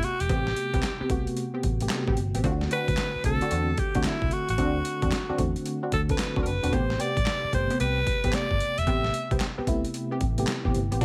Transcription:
Already playing: C3 A3 B3 F#4 G4
0.03 F#4, closed hi-hat
0.20 E1 G4, closed hi-hat
0.29 A1 C3 A3 B3 C4 G4, kick, closed hi-hat
0.47 snare
0.56 closed hi-hat
0.74 C2 B3 C4 G4, kick, closed hi-hat
0.83 snare, clap, closed hi-hat
1.00 B3 C4 G4, muted fingered electric bass stroke
1.10 C2 C3 A3 B3 F#4, kick, closed hi-hat
1.27 closed hi-hat
1.37 closed hi-hat
1.54 B3 C4 G4
1.63 A1, kick, closed hi-hat
1.80 C3 A3 B3 G4, closed hi-hat
1.89 snare, clap, closed hi-hat
2.07 A1 B3 C4 G4, kick
2.17 G1, closed hi-hat
2.34 A1 B3 C4 G4, closed hi-hat
2.44 D2 D3 A3 C4 D4 F4 F#4, kick, closed hi-hat
2.52 F#4
2.61 snare
2.71 C4 D4 F#4 B4, closed hi-hat
2.88 D2, kick, closed hi-hat
2.97 snare, clap, closed hi-hat
3.15 muted fingered electric bass stroke
3.24 C2 D3 A3 C4 A4, kick, closed hi-hat
3.41 C4 D4 F#4, closed hi-hat
3.51 E2 C4 D4 F#4, closed hi-hat
3.77 G4, kick, closed hi-hat
3.95 D2 D3 A3 C4 D4 F#4, kick, closed hi-hat
4.04 E4, muted fingered electric bass stroke, snare, clap, closed hi-hat
4.22 C2, kick
4.31 F#4, closed hi-hat
4.49 A1 F#4, closed hi-hat
4.58 D2 D3 A3 C4 D4 F#4, kick, closed hi-hat
4.85 closed hi-hat
5.02 E2 C4 D4 F#4, kick, closed hi-hat
5.12 snare, clap, closed hi-hat
5.29 C4 D4 F#4, muted fingered electric bass stroke
5.38 E2 D3 A3 C4 F#4, kick, closed hi-hat
5.56 closed hi-hat
5.66 closed hi-hat
5.83 C4 D4 F#4
5.92 D2 A4, kick, closed hi-hat
6.09 D3 A3 C4 A4 B4, kick, closed hi-hat
6.18 snare, clap, closed hi-hat
6.36 D2 C4 D4 F#4, kick
6.42 A#4, closed hi-hat
6.46 F#1 B4
6.63 E1 C4 D4 F#4, closed hi-hat
6.72 A1 B2 A3 B3 C4 G4 C5, kick, closed hi-hat
6.79 C3
6.90 snare
6.99 B3 C4 G4 D5, closed hi-hat
7.17 A1, kick, closed hi-hat
7.26 snare, clap, closed hi-hat
7.44 muted fingered electric bass stroke
7.53 G1 C3 A3 B3 G4 C5, kick, closed hi-hat
7.70 B3 C4 G4, closed hi-hat
7.80 C2 B3 C4 G4 B4, closed hi-hat
8.07 kick, closed hi-hat
8.24 A1 C3 A3 B3 C4 G4, kick, closed hi-hat
8.33 D5, muted fingered electric bass stroke, snare, clap, closed hi-hat
8.51 G1, kick
8.60 closed hi-hat
8.78 E1 E5, closed hi-hat
8.87 A1 C3 A3 B3 C4 G4, kick, closed hi-hat
9.04 snare
9.14 closed hi-hat
9.31 C2 B3 C4 G4, kick, closed hi-hat
9.40 snare, clap, closed hi-hat
9.58 B3 C4 G4, muted fingered electric bass stroke
9.67 C2 C3 A3 B3 E4, kick, closed hi-hat
9.85 closed hi-hat
9.94 closed hi-hat
10.11 B3 C4 G4
10.21 A1, kick, closed hi-hat
10.38 C3 A3 B3 G4, closed hi-hat
10.47 snare, clap, closed hi-hat
10.65 A1 B3 C4 G4, kick
10.74 G1, closed hi-hat
10.91 A1 B3 C4 G4, closed hi-hat
11.01 D2 D3 A3 C4 D4 F#4, kick, closed hi-hat

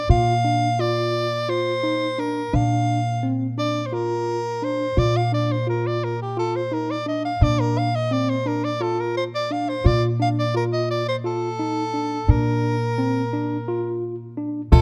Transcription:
0.09 A#2 F4 F5
0.44 D4
0.79 F4 D5
1.49 F4 C5
1.83 D#4
2.18 D4 A#4
2.53 A#2 D4 F5
3.23 C4
3.58 D4 D5
3.86 C5
3.93 F4 A#4
4.62 D4 C5
4.97 A#2 F4 D5
5.16 F5
5.32 D4 D5
5.52 C5
5.67 F4 A#4
5.87 D5
6.04 A#4
6.22 G4
6.37 F4 A4
6.56 C5
6.72 D#4 A#4
6.91 D5
7.06 D4 D#5
7.25 F5
7.41 A#2 D4 D5
7.61 A#4
7.78 F5
7.95 D#5
8.11 C4 D5
8.29 C5
8.46 D4 A#4
8.64 D5
8.81 F4 A4
8.99 A#4
9.17 C5
9.35 D5
9.51 D4 F5
9.69 C5
9.85 A#2 F4 D5
10.20 D4 F5
10.39 D5
10.55 F4 A#4
10.73 D#5
10.91 D5
11.08 C5
11.24 F4 A4
11.59 D#4
11.94 D4
12.28 A#2 D4 A#4
12.98 C4
13.33 D4
13.68 F4
14.37 D4
14.72 A#2 F4 A4, kick, crash

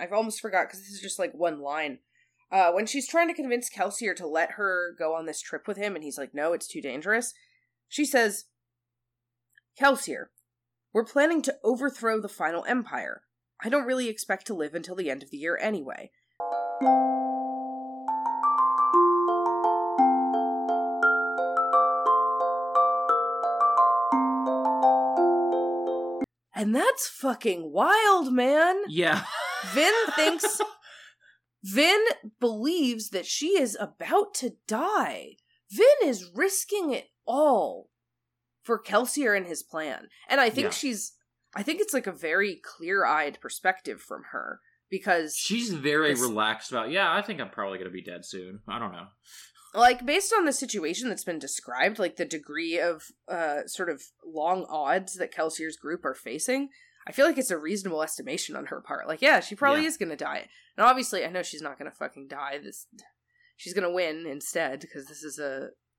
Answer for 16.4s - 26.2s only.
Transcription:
Already playing: G#5
16.52 D5 F5
16.81 C4 C5 E5
16.86 G5
18.08 A5
18.26 A#5
18.43 D6
18.58 C6
18.78 D6
18.93 F4 C6
19.28 A4 F5
19.46 A#5
19.64 A4 F5 A5
19.98 C4 G5
20.34 A4 F5
20.69 A4 F5
21.03 A4 F6
21.38 C5 F5
21.57 E6
21.73 C5 F5 D6
22.06 A4 C6
22.40 C5 F5
22.75 C5 F5 D6
23.09 A#4 E6
23.43 D5 F5
23.61 D6
23.77 D5 F5 C6
24.12 C4 A#5
24.46 C5 E5
24.65 A5
24.82 C5 E5 G5
25.17 F4 F5
25.52 A4 C5
25.87 A4 C5

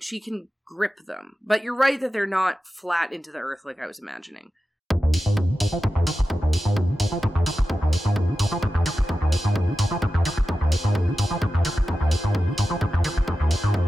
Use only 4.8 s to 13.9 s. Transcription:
4.90 F2 F4, kick
5.02 D#2
5.10 G#2 C5, open hi-hat
5.26 G#2
5.37 F2, kick
5.49 F3 G#5
5.60 G#2, open hi-hat
5.72 F3
5.83 G#2, kick
5.95 F2
6.07 D#3, open hi-hat
6.19 F1
6.30 F2, kick
6.42 D#2
6.53 G#2, open hi-hat
6.65 G#2
6.76 F2, kick
6.88 F3
7.00 G#2, open hi-hat
7.12 F3
7.23 G#2, kick
7.35 F2
7.46 D#3, open hi-hat
7.58 F1
7.69 F2, kick
7.81 D#2
7.93 G#2, open hi-hat
8.05 G#2
8.16 F2, kick
8.28 F3
8.39 G#2, open hi-hat
8.51 F3
8.62 G#2, kick
8.74 F2
8.86 D#3, open hi-hat
8.98 F1
9.09 F2, kick
9.21 D#2
9.32 G#2, open hi-hat
9.44 G#2
9.55 F2, kick
9.67 F3
9.79 G#2, open hi-hat
9.91 F3
10.02 G#2, kick
10.14 F2
10.25 D#3, open hi-hat
10.37 F1
10.49 F2, kick
10.61 D#2
10.72 G#2, open hi-hat
10.84 G#2
10.95 F2, kick
11.07 F3
11.18 G#2, open hi-hat
11.30 F3
11.42 G#2, kick
11.54 F2
11.65 D#3, open hi-hat
11.77 F1
11.88 F2, kick
12.00 D#2
12.11 G#2, open hi-hat
12.24 G#2
12.35 F2, kick
12.47 F3
12.58 G#2, open hi-hat
12.70 F3
12.81 G#2, kick
12.93 F2 D#5
13.04 D#3, open hi-hat
13.16 F1
13.28 F2, kick
13.40 D#2
13.51 G#2, open hi-hat
13.63 G#2
13.74 F2, kick

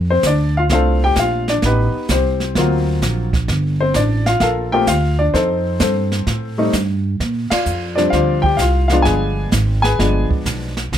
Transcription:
Already playing: F2
0.10 C4 C5
0.23 D2 D5, kick, snare, hi-hat pedal
0.29 D4
0.57 F4 F5
0.69 C2 A3 C4 D4 F4 F5, brush sweep, kick, snare
0.74 A4 C5
1.04 G4 G5
1.15 A#1 F5, kick, snare, hi-hat pedal
1.21 F4
1.48 D4 D5, snare
1.62 A1 B4, brush sweep, kick, snare
1.66 B3 D#4 G4
1.94 muted upright bass stroke
2.09 C2 C5, kick, snare, hi-hat pedal
2.13 C4 G4
2.40 snare
2.55 D2 F#3 A#3 C4 F4, brush sweep, kick, snare
3.02 A#1, kick, snare, hi-hat pedal
3.33 kick, snare
3.48 G1, brush sweep, kick, snare
3.80 C4 C5
3.94 A1 D5, kick, snare, hi-hat pedal
3.99 D4
4.26 F4 F5, snare
4.40 A#1 F4 A4 A#4 F5, brush sweep, kick, snare
4.72 A3 A#3 C4 F4 G4 G5
4.87 D2 F4 F5, kick, snare, hi-hat pedal
5.19 D4 D5
5.34 F2 C4 D#4 A4 C5, brush sweep, kick, snare
5.80 G2 C4 A4 C5, kick, snare, hi-hat pedal
6.12 snare
6.27 A2, brush sweep, kick, snare
6.58 G3 A3 C4 D#4
6.73 G2, kick, snare, hi-hat pedal
7.20 A#2, brush sweep, kick, snare
7.50 F4 D5 F5, muted upright bass stroke, snare, ride
7.66 F2, hi-hat pedal
7.95 F3 G3 C4 D4 D5, snare
8.10 D2 F4 C5 D5 F5, brush sweep, kick, snare
8.42 G4 G5, kick
8.57 C2 F5, kick, snare, hi-hat pedal
8.61 F4
8.88 F3 G#3 F5, snare
8.92 B3 D4 F4
9.02 G1 G#4 B4 F5 G#5, brush sweep, kick, snare
9.52 G#1, kick, snare, hi-hat pedal
9.82 G#4 B4 G#5, snare
9.99 G1 F3 G#3 B3 D4, brush sweep, kick, snare
10.31 kick
10.46 B1, kick, snare, hi-hat pedal
10.77 snare
10.92 C2, brush sweep, kick, snare

